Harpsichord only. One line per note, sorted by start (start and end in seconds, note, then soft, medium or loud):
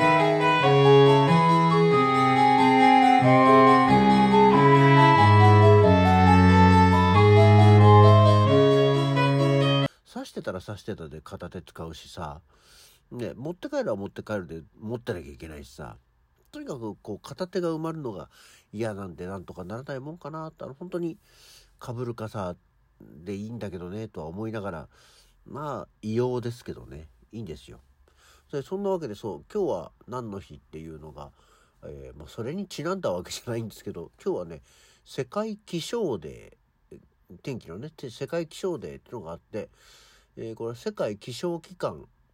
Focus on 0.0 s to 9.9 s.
0.00 0.59 D#3 medium
0.00 0.20 A4 soft
0.20 0.43 G#4 medium
0.41 0.63 B4 medium
0.62 1.23 C#3 medium
0.84 1.07 G#4 medium
1.06 1.29 E4 medium
1.28 1.89 E3 medium
1.28 1.49 F#4 soft
1.49 1.72 E4 medium
1.70 1.92 G#4 medium
1.92 2.53 C3 medium
2.15 2.37 A4 medium
2.36 2.59 F#4 medium
2.58 3.19 C4 medium
2.58 2.79 G#4 soft
2.80 3.03 F#4 medium
3.02 3.24 A4 medium
3.24 3.84 C3 medium
3.46 3.68 G#4 medium
3.67 3.89 F#4 medium
3.88 4.49 C2 medium
3.88 4.10 G#4 medium
4.10 4.32 F#4 medium
4.31 4.53 G#4 medium
4.54 5.14 C#3 medium
4.75 4.98 G#4 medium
4.97 5.20 E4 medium
5.18 5.79 G#2 medium
5.18 5.40 F#4 soft
5.40 5.63 E4 medium
5.63 5.84 G#4 medium
5.84 7.11 F#2 medium
6.05 6.28 D#5 medium
6.27 6.50 A4 medium
6.49 6.71 B4 soft
6.71 6.94 A4 medium
6.92 7.14 D#5 medium
7.14 8.44 G#2 medium
7.14 7.36 G#3 medium
7.37 7.58 E4 medium
7.59 7.75 E4 medium
7.59 7.75 G#4 medium
7.81 8.03 G#3 medium
8.03 8.24 D#4 soft
8.25 8.42 D#4 soft
8.25 8.42 G#4 medium
8.48 9.86 C#3 medium
8.71 8.95 G#4 medium
8.94 9.18 E4 medium
9.16 9.39 F#4 soft
9.39 9.62 E4 medium
9.61 9.85 G#4 soft